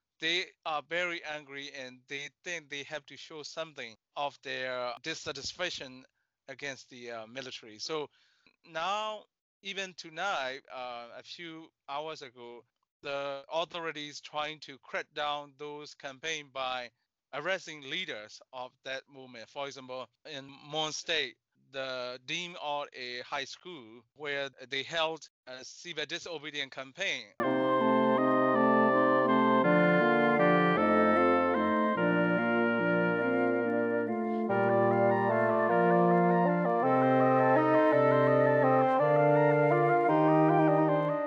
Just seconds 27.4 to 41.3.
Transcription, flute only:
\new Staff \with { instrumentName = "Flute" } { \time 6/8 \key bes \major \tempo 4. = 54 c'''8 a''8 c'''8 a''8 c'''8 a''8 | d''8 f''8 d''8 ees''8 f''8 ees''8 | d''8 f''8 d''8 f''8 d''8 f''8 | d''2. |
ees''2. | f''4. g''4 r8 | }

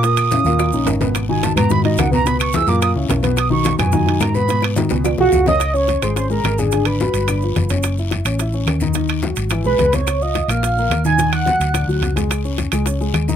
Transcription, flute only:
\new Staff \with { instrumentName = "Flute" } { \time 4/4 \key gis \dorian \tempo 4 = 215 dis'''2. r4 | r8 gis''8 a''8 ais''8 b''8 dis''8 fis''8 ais''8 | b''8 cis'''8 e'''8 d'''8 dis'''8 r4. | dis'''8 cis'''4 gis''4. ais''8 b''8~ |
b''8 r2 fis''4 dis'''8~ | \key des \major dis'''8 des'''4 c'''8 c'''8 bes''4 aes''8~ | aes''8 ces'''2. r8 | r1 |
r2 r8 ces'''4 des'''8~ | des'''8 ees'''4 f'''2 aes'''8~ | aes'''8 ges'''2. r8 | r1 | }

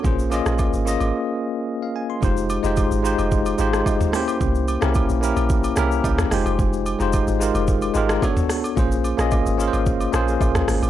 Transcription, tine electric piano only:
\new Staff \with { instrumentName = "Tine electric piano" } { \time 4/4 \key f \minor \tempo 4 = 110 << { r2. r16 f''16 aes''16 c'''16~ | c'''16 r2. r8. | r2 r8 e''8 g''8 aes''8 | r1 |
r1 | } \\ { <bes des' f' aes' c''>8 <bes des' f' aes' ees''>8. r16 <bes des' f' aes' ees''>4. r4 | <aes ees' f' g' c''>8 r16 <aes ees' f' g' c''>8 r16 <aes ees' f' g' c''>8. r16 <aes ees' f' g' c''>4 <bes des' e' g' c''>8~ | <bes des' e' g' c''>8 r16 <bes des' e' g' bes'>8 r16 <bes des' e' g' bes'>8. r16 <bes des' e' g' bes'>4 <aes ees' f' g' c''>8~ | <aes ees' f' g' c''>8 r16 <aes ees' f' g' c''>8 r16 <aes ees' f' g' bes'>8. r16 <aes ees' f' g' bes'>8 <b d' fis' a' cis''>8. r16 |
<bes des' f' aes' c''>8 r16 <bes des' f' aes' ees''>8 r16 <bes des' f' aes' bes' c''>8. r16 <bes des' f' aes' c''>4~ <bes des' f' aes' c''>16 r16 | } >> }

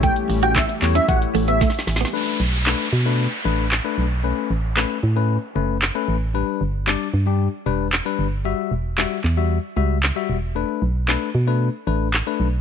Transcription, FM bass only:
\new Staff \with { instrumentName = "FM bass" } { \clef bass \time 4/4 \key b \minor \tempo 4 = 114 a,,8 a,,4 e,8 a,,8 a,,4 a,,8 | r8 b,,4 b,4 a,,4 b,,8~ | b,,8 a,,4 a,4 fis,,4 a,,8~ | a,,8 g,,4 g,4 e,,4 g,,8~ |
g,,8 e,,4 e,4 cis,4 e,,8~ | e,,8 b,,4 b,4 a,,4 b,,8 | }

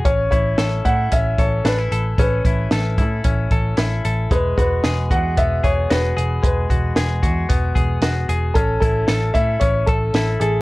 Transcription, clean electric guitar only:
\new Staff \with { instrumentName = "Clean electric guitar" } { \time 4/4 \key a \major \tempo 4 = 113 cis'8 e'8 a'8 e'8 cis'8 a'8 d'16 e'16 a'8 | cis'8 e'8 a'8 e'8 cis'8 a'8 e'8 a'8 | gis8 fis'8 gis'8 fis'8 b8 gis'8 fis'8 gis'8 | gis8 fis'8 gis'8 fis'8 b8 gis'8 fis'8 gis'8 |
cis'8 e'8 a'8 e'8 cis'8 a'8 e'8 a'8 | }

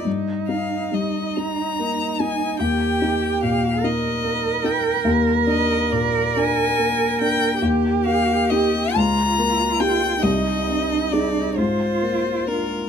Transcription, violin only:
\new Staff \with { instrumentName = "Violin" } { \time 6/8 \key ees \major \tempo 4. = 47 r8 f''8 ees''8 bes''4 aes''8 | g''4 f''8 ees''4 g''8 | r8 ees''8 d''8 aes''4 g''8 | r8 f''8 ees''8 bes''4 g''8 |
ees''4 d''8 c''4 bes'8 | }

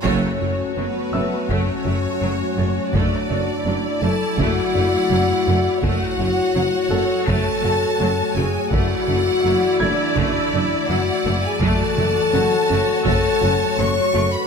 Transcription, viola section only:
\new Staff \with { instrumentName = "Viola section" } { \time 4/4 \key fis \minor \tempo 4 = 83 << { fis'1~ | fis'4 e'2. | fis'1 | e'1 |
fis'1 | } \\ { a8 a8 fis8 a8 a8 a8 fis8 a8 | a8 a8 fis8 a8 a8 a8 fis8 a8 | a8 a8 fis8 a8 a8 a8 fis8 a8 | a8 a8 fis8 a8 a8 a8 fis8 a8 |
a8 a8 fis8 a8 a8 a8 fis8 a8 | } >> }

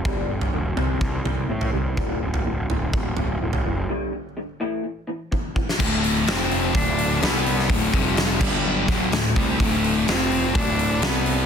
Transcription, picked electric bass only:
\new Staff \with { instrumentName = "Picked electric bass" } { \clef bass \time 4/4 \key g \major \tempo 4 = 126 g,,8 g,,8 e,,8 c,8 c,8 c,8 a,8 c,8 | d,,8 d,,8 d,,8 d,,8 d,,8 d,,8 d,,8 fis,,8 | r1 | d,,4 f,,4 d,,4 c,4 |
d,,8 f,,4 g,,4 d,,8 d,,8 c,8 | d,,4 f,,4 d,,4 c,4 | }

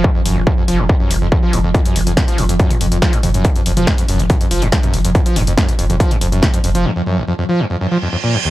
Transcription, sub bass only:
\new Staff \with { instrumentName = "Sub bass" } { \clef bass \time 4/4 \key ges \lydian \tempo 4 = 141 r8 f,,16 f,,16 r8 f,,16 f,,16 r8 f,,16 f,,16 r8 f,,16 f,,16 | r8 f,,16 f,,16 r8 f,,16 f,,16 r8 f,,16 f,,16 r8 f,,16 f,,16 | r8 f,,16 f,,16 r8 f,,16 f,,16 r8 f,,16 f,,16 r8 f,,16 f,,16 | r8 f,,16 f,,16 r8 f,,16 f,,16 r8 f,,16 f,,16 r8 f,,16 f,,16 |
r1 | }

